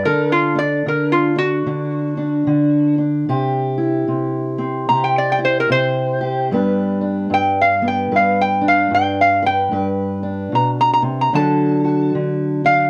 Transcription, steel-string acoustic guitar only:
0.00 0.54 D4 medium
0.06 0.85 D3 medium
0.06 3.24 A4 medium
0.55 1.34 D4 medium
0.86 1.65 D3 medium
1.36 1.65 D4 medium
1.66 2.45 D3 medium
1.66 2.16 D4 medium
2.17 2.97 D4 medium
2.47 3.24 D3 medium
2.98 3.25 D4 medium
3.29 4.07 C3 medium
3.29 4.90 G4 medium
3.78 5.38 E4 medium
4.08 4.88 C3 medium
4.58 6.47 C4 medium
4.90 5.69 C3 medium
4.90 6.20 G4 medium
5.39 6.46 E4 medium
5.70 6.50 C3 medium
6.21 6.54 G4 medium
6.51 7.29 G2 medium
6.51 9.69 G3 medium
6.51 7.81 B3 medium
6.51 7.01 D4 medium
6.51 8.10 B4 medium
7.01 8.61 D4 medium
7.30 8.10 G2 medium
7.82 9.69 B3 medium
8.11 8.90 G2 medium
8.11 9.41 B4 medium
8.62 10.22 D4 medium
8.91 9.71 G2 medium
9.43 9.69 B4 medium
9.72 10.52 G2 medium
9.72 11.30 B4 medium
10.23 11.33 D4 medium
10.52 11.02 B2 medium
11.02 11.32 C3 medium
11.33 12.13 D3 medium
11.33 12.90 F#3 medium
11.33 12.63 D4 medium
11.33 11.83 F#4 medium
11.33 12.90 A4 medium
11.84 12.90 F#4 medium
12.15 12.90 D3 medium
12.65 12.90 D4 medium

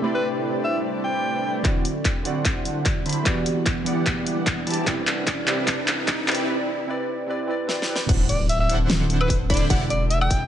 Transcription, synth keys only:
0.02 1.62 A3 medium
0.02 1.62 C4 medium
0.02 1.62 E4 medium
0.02 1.62 G4 medium
0.02 1.64 D5 medium
0.02 1.63 B5 medium
1.63 2.22 D3 medium
1.63 2.22 C4 medium
1.63 2.23 E4 medium
1.63 2.23 F#4 medium
1.63 2.24 D5 medium
2.23 3.23 D3 medium
2.23 3.23 C4 medium
2.23 3.24 E4 medium
2.23 3.24 F#4 medium
2.23 3.25 D5 medium
3.24 3.83 E3 medium
3.24 3.83 B3 medium
3.24 3.84 F#4 medium
3.24 3.85 G4 medium
3.28 3.85 D5 medium
3.84 4.84 E3 medium
3.84 4.84 B3 medium
3.84 4.85 G4 medium
3.84 4.85 F#5 medium
3.88 4.86 D5 medium
4.85 5.44 C3 medium
4.85 5.45 C4 medium
4.85 5.45 E4 medium
4.85 5.46 B4 medium
4.89 5.46 D5 medium
5.45 5.64 C3 medium
5.45 5.65 C4 medium
5.45 5.66 E4 medium
5.45 5.66 B4 medium
5.49 5.67 D5 medium
5.65 6.25 C3 medium
5.65 6.25 C4 medium
5.65 6.26 E4 medium
5.65 6.26 B4 medium
5.65 6.27 D5 medium
6.26 6.45 C3 medium
6.26 6.46 C4 medium
6.26 6.47 E4 medium
6.26 6.47 B4 medium
6.30 6.48 D5 medium
6.46 6.85 C3 medium
6.46 6.86 C4 medium
6.46 6.87 E4 medium
6.46 6.87 B4 medium
6.50 6.88 D5 loud
6.86 7.25 C3 medium
6.86 7.26 C4 medium
6.86 7.27 E4 medium
6.86 7.28 B4 medium
6.90 7.28 D5 loud
7.26 7.45 C3 medium
7.26 7.46 C4 medium
7.26 7.47 E4 medium
7.26 7.48 B4 medium
7.30 7.48 D5 loud
7.46 7.66 C3 medium
7.46 7.67 C4 medium
7.46 7.67 E4 medium
7.46 7.68 B4 medium
7.51 7.68 D5 loud
7.67 7.86 C3 medium
7.67 7.87 C4 medium
7.67 7.87 E4 medium
7.67 7.88 B4 medium
7.67 7.88 D5 loud
7.87 8.07 C3 medium
7.87 8.07 C4 medium
7.87 8.08 E4 medium
7.87 8.08 B4 medium
7.91 8.09 D5 loud

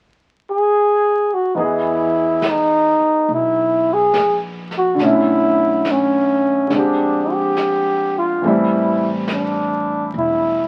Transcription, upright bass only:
1.57 2.96 E2 medium
3.00 muted upright bass stroke soft
3.29 4.10 B1 medium
4.14 4.96 A#1 medium
4.98 6.66 B1 medium
6.71 8.38 A#1 medium
8.44 10.10 A1 medium
10.14 10.68 E1 medium

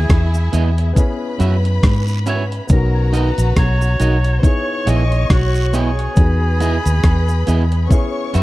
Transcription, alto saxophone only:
0.00 1.41 G#4 loud
2.29 2.45 C#5 medium
2.72 3.17 A#4 medium
3.15 3.58 B4 medium
3.58 4.34 C#5 loud
4.39 4.46 C5 medium
4.45 4.90 C#5 loud
4.89 5.33 D#5 loud
5.32 5.74 F#4 medium
5.75 8.31 G#4 loud

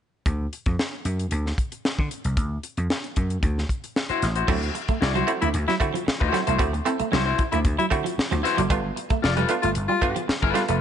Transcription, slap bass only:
0.26 0.46 D2 loud
0.66 0.75 F2 medium
1.05 1.25 F#2 medium
1.32 1.51 D2 medium
1.99 2.08 D3 medium
2.25 2.37 C2 medium
2.37 2.57 D2 loud
2.78 2.87 F2 medium
3.17 3.36 F#2 medium
3.43 3.62 D2 loud
4.10 muted slap bass stroke soft
4.23 4.42 A1 medium
4.49 4.68 D2 loud
4.89 muted slap bass stroke soft
5.02 5.21 C2 medium
5.42 5.51 D2 medium
5.54 5.64 D2 loud
5.81 5.91 D3 medium
6.08 muted slap bass stroke medium
6.21 6.30 D2 medium
6.48 6.60 C2 medium
6.60 6.79 D2 loud
7.00 muted slap bass stroke medium
7.13 7.32 C2 medium
7.53 7.62 D2 medium
7.65 7.75 D2 loud
7.92 8.02 D3 medium
8.18 muted slap bass stroke soft
8.32 8.41 D2 medium
8.58 8.67 F#1 medium
8.70 8.90 G1 loud
9.11 muted slap bass stroke soft
9.24 9.43 F1 medium
9.64 9.73 G1 medium
9.77 9.87 G1 medium
10.02 10.12 G2 medium
10.29 muted slap bass stroke soft
10.43 10.52 G1 medium
10.69 10.78 F1 medium

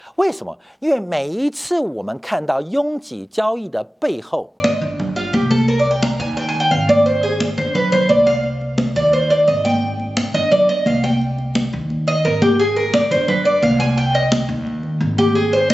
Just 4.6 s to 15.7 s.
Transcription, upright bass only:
4.60 4.76 G#1 medium
4.82 5.30 G1 loud
5.33 6.14 C2 medium
6.20 6.68 D#2 loud
6.71 7.52 G#1 medium
7.58 8.06 G1 loud
8.10 8.91 C2 medium
8.96 9.44 D#2 medium
9.48 10.29 G#1 medium
10.34 10.83 G1 loud
10.86 11.67 C2 medium
11.73 12.21 D#2 medium
12.25 13.05 G#1 medium
13.11 13.59 G1 loud
13.63 14.43 C2 loud
14.49 14.97 D#2 loud
15.01 15.73 G#1 loud

